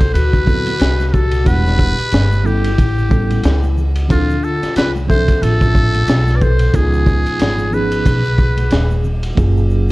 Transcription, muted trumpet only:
Already playing: C5
0.14 B4
1.08 B4
1.13 A4
1.47 B4
2.46 G4
4.11 F4
4.44 A4
4.77 B4
5.09 C5
5.43 A4
6.36 D5
6.42 C5
6.75 G#4
7.74 B4

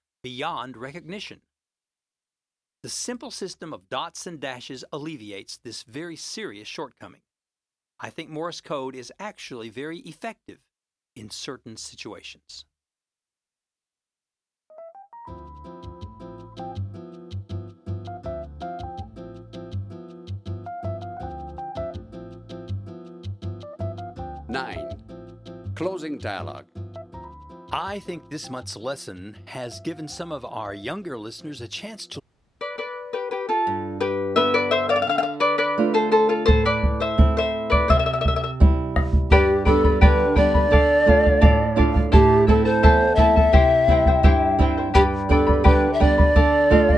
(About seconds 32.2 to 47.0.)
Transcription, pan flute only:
39.31 G4
39.66 A4
40.03 B4
40.38 D5
42.13 G4
42.48 A4
42.65 C5
43.15 E5
44.95 G4
45.29 A4
45.66 B4
45.93 E5
46.02 D5

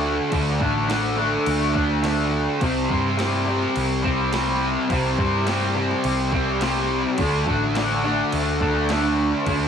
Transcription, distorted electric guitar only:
Already playing: D3 A3 D4
0.31 D3 A3 D4
0.60 A3 D4
0.89 D3 A3 D4
1.17 A3 D4
1.74 A3 D4
2.03 D3 A3 D4
2.61 C3 G3 C4
2.88 G3 C4
3.17 C3 G3 C4
3.46 G3 C4
4.03 G3 C4
4.32 C3 G3 C4
4.89 C3 G3 C4
5.18 G3 C4
5.46 C3 G3 C4
5.75 G3 C4
6.32 G3 C4
6.61 C3 G3 C4
7.18 D3 A3 D4
7.46 A3 D4
7.75 D3 A3 D4
8.04 A3 D4
8.61 A3 D4
8.89 D3 A3 D4
9.46 D3 A3 D4

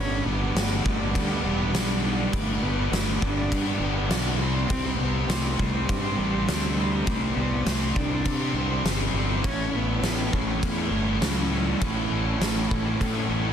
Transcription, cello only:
0.00 C#4
0.25 B3
0.56 A3
0.85 A3
1.15 G3
1.45 G3
2.34 A3
2.62 B3
2.93 A3
3.23 D4
4.69 C4
4.99 B3
5.28 A3
5.56 A3
5.83 G3
6.14 G3
7.03 A3
7.34 B3
7.64 A3
7.94 D4
9.44 C#4
9.75 B3
10.34 A3
10.63 A3
11.24 F#3
11.69 G3
11.84 A3

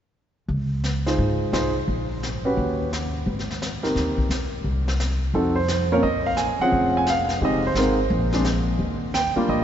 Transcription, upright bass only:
0.48 C#2
1.18 G#2
1.53 C2
1.88 A#1
2.57 D#2
3.26 G#1
3.95 D#2
4.29 B1
4.64 C2
5.34 F2
6.03 A#1
6.59 muted upright bass stroke
6.72 F1
7.41 F1
7.74 G#1
8.10 A#1
8.79 D#2
9.36 muted upright bass stroke
9.49 A#1

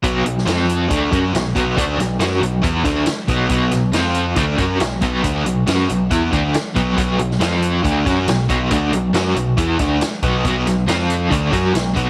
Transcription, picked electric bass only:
0.04 B1
0.24 B1
0.46 F2
0.90 D2
1.12 F#2
1.34 B1
1.56 B1
1.78 D2
1.98 B1
2.19 F#2
2.41 B1
2.64 E2
2.85 D2
3.28 B1
3.50 B1
3.71 B1
3.92 F2
4.37 D2
4.58 F#2
4.80 B1
5.02 B1
5.23 D2
5.45 B1
5.67 F#2
5.89 B1
6.11 E2
6.32 D2
6.76 B1
6.97 B1
7.20 B1
7.40 F2
7.84 D2
8.06 F#2
8.27 B1
8.49 B1
8.71 D2
8.91 B1
9.13 F#2
9.35 B1
9.58 E2
9.80 D2
10.23 B1
10.45 B1
10.66 B1
10.87 F2
11.31 D2
11.52 F#2
11.74 B1
11.96 B1

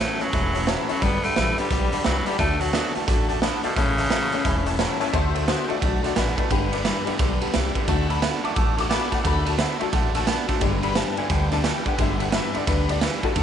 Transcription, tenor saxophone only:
Already playing: A3
0.22 F#3
0.69 E3
0.90 F#3
1.03 B3
1.24 A3
1.58 G3
2.05 F#3
2.27 G3
2.39 A3
2.60 F#3
2.95 E3
3.07 D3
3.64 B2
3.76 C#3

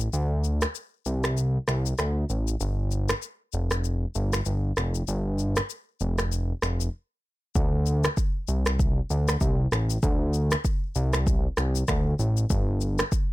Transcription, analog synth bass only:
0.13 D2
1.06 C2
1.68 C2
1.99 D2
2.30 A1
2.61 G1
3.54 F1
4.15 G1
4.46 G1
4.77 F1
5.08 G1
6.01 F1
6.63 F1
7.55 D2
8.48 C2
9.10 D2
9.41 C2
9.72 A1
10.03 D2
10.96 C2
11.58 C2
11.88 D2
12.19 A1
12.50 G1

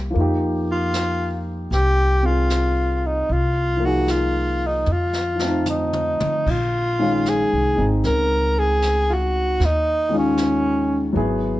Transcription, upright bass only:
Already playing: C2
0.15 F2
1.71 C2
3.29 C2
4.87 F2
6.21 muted upright bass stroke
6.47 A#1
7.53 C2
7.78 G#1
8.04 C#2
9.60 D#2
11.16 G#1

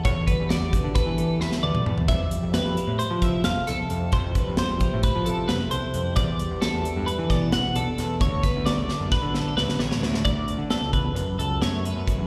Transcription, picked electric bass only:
0.05 E2
0.40 E2
0.61 E2
0.84 D3
1.06 E3
1.40 E2
1.63 E2
1.86 E2
2.09 F2
2.43 F2
2.65 F2
2.87 A2
3.10 F3
3.45 F2
3.68 C2
3.91 F2
4.12 F2
4.47 F2
4.70 F2
4.93 A2
5.15 F3
5.49 F2
5.72 C2
5.95 F2
6.17 E2
6.51 E2
6.74 E2
6.96 G2
7.18 E3
7.52 E2
7.75 B1
7.98 E2
8.20 D2
8.56 D2
8.77 D2
9.00 F#2
9.22 D3
9.56 D2
9.79 A1
10.01 D2
10.25 D2
10.58 D3
10.81 C#2
11.15 F#2
11.38 C#2
11.61 F#2
11.96 F#2
12.19 E2

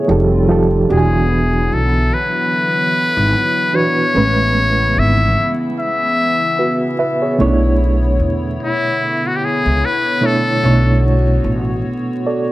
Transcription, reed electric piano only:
Already playing: G#4 A4 B4 C#5 D5 E5
0.08 F3 D#4 G4 A4
0.49 F3 D#4 G4 A4
0.88 E3 D4 F#4 G4
0.97 G#5
3.73 E3 D4 F#4 B4
4.15 G#3 A3 C#4 B4
6.59 F#4 B4
6.99 B4 E5
7.22 G#4 C#5
7.38 B2 A3 C#4 E4 C#5
10.21 B2 A3 D4 E4 C#5
10.63 B2 A3 D4 E4 C#5
12.26 A4 D5

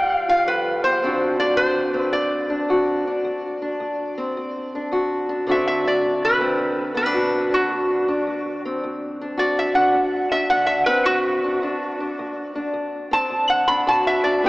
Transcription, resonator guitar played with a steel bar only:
Already playing: G5
0.15 F5
0.29 F5
0.48 B4
0.84 C5
1.40 D5
1.57 C5
1.99 B4
2.13 D5
5.51 E5
5.67 E5
5.87 D5
6.25 B4
6.97 B4
7.54 F#4
9.39 D5
9.59 E5
9.75 F#5
10.32 E5
10.50 F#5
10.66 E5
10.86 B4
11.06 F#4
13.13 A5
13.50 F#5
13.68 B5
13.88 A5
14.07 E5
14.24 D5

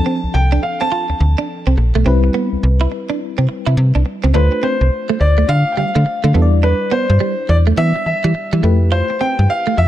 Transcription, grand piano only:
Already playing: A5
0.34 G5
0.63 F5
0.81 A5
4.35 B4
4.63 C5
5.21 D5
5.49 F5
5.72 G5
5.78 F5
6.64 B4
6.92 C5
7.49 D5
7.78 E5
8.06 E5
8.92 C5
9.21 G5
9.50 F5
9.78 E5

